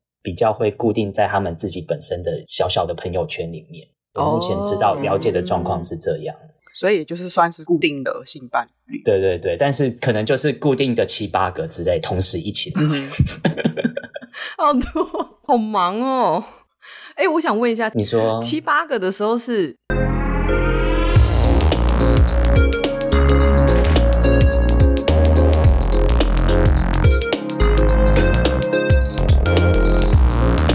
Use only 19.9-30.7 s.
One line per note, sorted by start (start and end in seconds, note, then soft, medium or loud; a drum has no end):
19.90 21.14 F1 medium
19.90 21.12 C3 medium
19.90 21.12 F3 medium
19.90 21.12 G#3 medium
19.90 25.62 D#4 medium
19.90 21.14 F4 medium
19.90 30.13 G#4 loud
19.90 20.01 C5 medium
19.90 21.16 C5 medium
19.90 riser medium
20.49 21.15 D#4 medium
20.49 21.15 F4 medium
20.49 21.15 G#4 medium
20.49 21.05 A#4 medium
20.49 21.15 C5 medium
21.16 21.58 A#1 loud
21.16 30.74 C#3 medium
21.16 30.74 G#3 medium
21.16 25.61 A#3 medium
21.16 25.61 C#4 medium
21.16 kick loud
21.16 crash loud
21.16 tambourine soft
21.16 sub drop medium
21.33 tambourine soft
21.43 21.56 C#4 medium
21.43 21.56 F4 medium
21.43 21.56 G#4 medium
21.43 21.56 C5 medium
21.43 tambourine medium
21.49 25.64 C#5 medium
21.61 21.70 D#2 loud
21.61 closed hi-hat medium
21.61 tambourine soft
21.72 22.54 A#1 loud
21.72 snare loud
21.72 tambourine soft
21.89 closed hi-hat medium
21.89 tambourine soft
22.00 22.18 C#4 medium
22.00 22.18 F4 medium
22.00 22.18 G#4 medium
22.00 22.18 C5 loud
22.00 tambourine medium
22.04 tambourine medium
22.09 tambourine soft
22.13 kick loud
22.13 tambourine soft
22.17 closed hi-hat medium
22.28 tambourine soft
22.45 closed hi-hat medium
22.56 22.68 C#4 medium
22.56 22.68 F4 medium
22.56 22.68 G#4 medium
22.56 22.67 A#4 medium
22.56 22.68 C5 medium
22.56 kick loud
22.56 tambourine medium
22.73 22.80 A#4 medium
22.73 closed hi-hat medium
22.73 tambourine soft
22.84 snare loud
22.84 tambourine soft
23.01 closed hi-hat soft
23.01 tambourine soft
23.12 23.66 C#2 loud
23.12 23.26 G#4 medium
23.12 tambourine medium
23.28 23.37 C#4 medium
23.28 23.37 F4 medium
23.28 23.36 G#4 medium
23.28 23.37 G#4 medium
23.28 23.37 C5 medium
23.28 closed hi-hat medium
23.28 tambourine soft
23.39 23.51 G#4 medium
23.39 tambourine soft
23.57 tambourine soft
23.68 23.83 A#1 medium
23.68 23.80 C#4 loud
23.68 23.80 F4 medium
23.68 23.80 G#4 medium
23.68 23.80 C5 loud
23.68 snare soft
23.68 tambourine medium
23.77 snare soft
23.85 23.94 D#2 loud
23.85 snare soft
23.85 closed hi-hat medium
23.85 tambourine soft
23.90 snare soft
23.96 24.78 A#1 medium
23.96 snare loud
23.96 tambourine soft
24.13 closed hi-hat medium
24.13 tambourine soft
24.24 24.43 C#4 medium
24.24 24.43 F4 medium
24.24 24.43 G#4 medium
24.24 24.43 C5 medium
24.24 24.69 C#5 loud
24.24 tambourine medium
24.41 kick loud
24.41 closed hi-hat medium
24.41 tambourine soft
24.52 tambourine soft
24.69 closed hi-hat medium
24.69 tambourine soft
24.80 24.99 C#4 loud
24.80 24.99 F4 medium
24.80 24.99 G#4 medium
24.80 24.99 C5 loud
24.80 kick loud
24.80 tambourine medium
24.97 closed hi-hat medium
24.97 tambourine soft
25.08 25.62 D#2 loud
25.08 snare loud
25.08 tambourine soft
25.25 closed hi-hat soft
25.25 tambourine soft
25.36 25.48 C#4 medium
25.36 25.48 F4 medium
25.36 25.48 G#4 medium
25.36 25.48 C5 loud
25.36 tambourine medium
25.53 closed hi-hat medium
25.53 tambourine soft
25.64 26.07 F1 loud
25.64 30.09 F3 medium
25.64 30.74 D#4 loud
25.64 30.09 D#4 medium
25.64 kick loud
25.64 tambourine soft
25.81 tambourine soft
25.92 26.05 D#4 medium
25.92 26.05 F4 medium
25.92 26.04 G#4 medium
25.92 26.05 C5 medium
25.92 tambourine medium
26.09 26.18 A#1 loud
26.09 closed hi-hat medium
26.09 tambourine soft
26.20 27.02 F1 loud
26.20 snare loud
26.20 tambourine soft
26.37 closed hi-hat medium
26.37 tambourine soft
26.48 26.67 D#4 medium
26.48 26.67 F4 medium
26.48 26.67 G#4 medium
26.48 26.67 C5 loud
26.48 tambourine medium
26.65 kick loud
26.65 closed hi-hat medium
26.65 tambourine soft
26.77 tambourine soft
26.94 closed hi-hat medium
26.94 tambourine soft
27.04 27.17 D#4 medium
27.04 27.17 F4 medium
27.04 27.16 G#4 medium
27.04 27.15 A#4 medium
27.04 27.17 C5 medium
27.04 kick loud
27.04 tambourine medium
27.10 30.13 C5 loud
27.10 tambourine medium
27.14 tambourine soft
27.21 27.28 A#4 medium
27.21 closed hi-hat medium
27.21 tambourine soft
27.33 snare loud
27.33 tambourine soft
27.50 closed hi-hat soft
27.50 tambourine soft
27.60 28.15 G#1 loud
27.60 27.74 G#4 medium
27.60 tambourine medium
27.78 27.85 D#4 medium
27.78 27.85 F4 medium
27.78 27.85 G#4 medium
27.78 27.85 C5 medium
27.78 closed hi-hat medium
27.78 tambourine soft
27.89 tambourine soft
28.06 tambourine soft
28.13 28.31 F1 medium
28.13 28.42 C5 medium
28.13 snare soft
28.13 tambourine soft
28.17 28.29 D#4 medium
28.17 28.29 F4 medium
28.17 28.29 G#4 medium
28.17 28.29 C5 loud
28.17 tambourine medium
28.27 tambourine soft
28.33 28.43 A#1 loud
28.33 closed hi-hat medium
28.33 tambourine soft
28.44 28.59 C2 loud
28.44 snare loud
28.44 tambourine soft
28.62 closed hi-hat medium
28.62 tambourine soft
28.73 28.91 D#4 medium
28.73 28.91 F4 medium
28.73 28.91 G#4 medium
28.73 28.98 C5 loud
28.73 28.91 C5 medium
28.73 tambourine medium
28.90 kick loud
28.90 closed hi-hat medium
28.90 tambourine soft
29.01 tambourine soft
29.05 tambourine soft
29.10 tambourine soft
29.14 29.27 F1 loud
29.14 tambourine soft
29.18 closed hi-hat medium
29.29 29.43 D#1 loud
29.29 kick loud
29.29 tambourine medium
29.45 29.71 F2 loud
29.45 30.12 D#4 medium
29.45 30.12 F4 medium
29.45 30.12 G#4 medium
29.45 30.02 A#4 loud
29.45 30.12 C5 medium
29.45 closed hi-hat medium
29.45 tambourine soft
29.57 snare loud
29.57 tambourine soft
29.74 29.99 F1 loud
29.74 closed hi-hat soft
29.74 tambourine soft
29.76 tambourine soft
29.81 tambourine soft
29.85 tambourine soft
29.89 tambourine soft
29.91 tambourine soft
29.93 tambourine soft
29.98 30.11 F1 loud
29.98 tambourine soft
30.02 closed hi-hat medium
30.02 tambourine medium
30.05 tambourine medium
30.07 tambourine medium
30.10 30.55 A#1 loud
30.10 kick loud
30.10 tambourine medium
30.13 30.74 A#3 medium
30.13 30.74 C#4 medium
30.13 tambourine soft
30.30 tambourine soft
30.41 30.53 C#4 medium
30.41 30.53 F4 medium
30.41 30.53 G#4 medium
30.41 30.53 C5 medium
30.57 30.67 D#2 loud
30.57 closed hi-hat medium
30.57 tambourine soft
30.66 30.74 A#1 loud
30.66 30.74 G#4 loud
30.66 30.74 C#5 medium
30.66 snare loud
30.66 tambourine soft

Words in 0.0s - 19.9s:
比较会固定在他们自己本身的小小的朋友圈里面。我目前知道了解的状况是这样，所以就是算是固定的性伴侣。对对对，但是可能就是固定的七八个之类，同时一起来。好多，好忙哦。哎，我想问一下，你说七八个的时候是